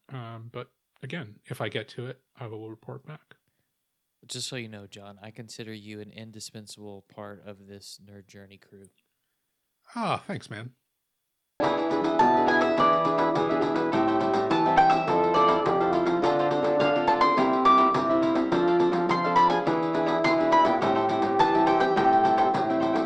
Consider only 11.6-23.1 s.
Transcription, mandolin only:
\new Staff \with { instrumentName = "Mandolin" } { \time 4/4 \key a \minor \tempo 4 = 105 gis''16 r8. a''8 gis''16 e''16 d''4. r8 | r4 a''8 g''16 e''8. d''4 r8 | r4 f''8 a''16 c'''8. d'''4 r8 | r4 c'''8 b''16 gis''8 r8. c'''8 b''16 g''16~ |
g''16 r8. a''8 g''16 g''16 g''4. r8 | }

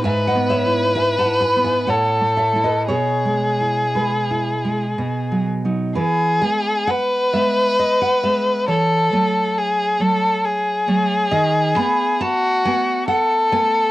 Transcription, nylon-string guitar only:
\new Staff \with { instrumentName = "Nylon-string guitar" } { \time 3/4 \key e \major \tempo 4 = 66 << { <e'' gis''>16 <dis'' fis''>16 <cis'' e''>8 <e'' gis''>16 <fis'' a''>16 <gis'' b''>16 <e'' gis''>16 <cis'' fis''>8 <cis'' e''>16 <b' dis''>16 | <gis' cis''>4 <gis' b'>4. r8 | b'8 gis''8 fis''8 e''8 dis''16 fis''16 e''8 | cis''2~ cis''8 r8 |
dis''8 b''8 a''8 gis''8 fis''8 gis''8 | } \\ { \tuplet 3/2 { gis,8 b8 e'8 b'8 e'8 b8 a,8 a8 <a e'>8 } | \tuplet 3/2 { b,8 gis8 e'8 gis8 e'8 gis8 b,8 fis8 <fis dis'>8 } | e8 <gis b>4 <gis b>4 <gis b>8 | e8 <fis a>4 <fis a>4 <fis a>8 |
dis8 <a b>4 <a b>4 <a b>8 | } >> }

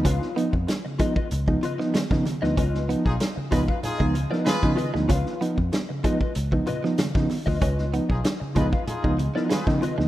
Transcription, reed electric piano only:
\new Staff \with { instrumentName = "Reed electric piano" } { \time 4/4 \key des \mixolydian \tempo 4 = 95 des16 <ces' ees'>16 <f ces' ees'>16 r16 <ces' ees'>16 des16 <f ces' ees'>16 r8 <f ces' ees'>16 des16 <f ces' ees'>16 r16 <f ces' ees'>16 des16 <f ces' ees'>16 | des16 <ces' ees'>16 <f ces' ees'>16 r16 <ces' ees'>16 des16 <f ces' ees'>16 r8 <f ces' ees'>16 des16 <f ces' ees'>16 r16 <f ces' ees'>16 des16 <f ces' ees'>16 | des16 <ces' ees'>16 <f ces' ees'>16 r16 <ces' ees'>16 des16 <f ces' ees'>16 r8 <f ces' ees'>16 des16 <f ces' ees'>16 des16 <f ces' ees'>16 <ces' ees'>16 r16 | des16 <ces' ees'>16 <f ces' ees'>16 r16 <ces' ees'>16 des16 <f ces' ees'>16 r8 <f ces' ees'>16 des16 <f ces' ees'>16 r16 <f ces' ees'>16 des16 <f ces' ees'>16 | }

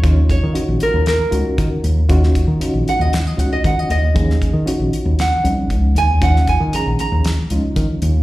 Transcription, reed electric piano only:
\new Staff \with { instrumentName = "Reed electric piano" } { \time 4/4 \key ees \minor \tempo 4 = 116 <f des' ees' f'>8 r8 <des' ees' f' ges'>4 r8 <des' ees' f' ges'>4 r8 | <des' ees' f' ges'>8 r8 <des' ees' f' ges'>4 r8 <des' ees' f' ges'>4 r8 | <f des' ees' aes'>8 r8 <des' ees' f' ges'>4 r8 <f des' ees'>4 r8 | <f des' ees' f'>8 r8 <f des' ees' aes'>4 r8 <f des' ees' f'>4 r8 | }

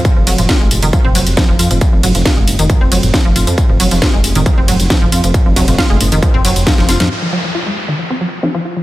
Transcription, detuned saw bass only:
\new Staff \with { instrumentName = "Detuned saw bass" } { \clef bass \time 4/4 \key f \phrygian \tempo 4 = 136 r16 f,,16 f,,16 f,,16 r16 f,,16 f,,16 f,,16 r16 f,,16 f,,16 f,,16 r16 f,,16 f,16 f,,16 | r16 f,,16 f,,16 f,,16 r16 f,,16 ges,,16 f,,16 r16 f,,16 f,,16 f,,16 r16 f,,16 f,,16 f,16 | r16 f,,16 f,,16 f,,16 r16 f,,16 f,,16 f,,16 r16 f,,16 f,,16 f,,16 r16 f,,16 f,16 f,,16 | r16 f,,16 f,,16 f,,16 r16 f,,16 ges,,16 f,,16 r16 f,,16 f,,16 f,,16 r16 f,,16 f,,16 f,16 |
r1 | }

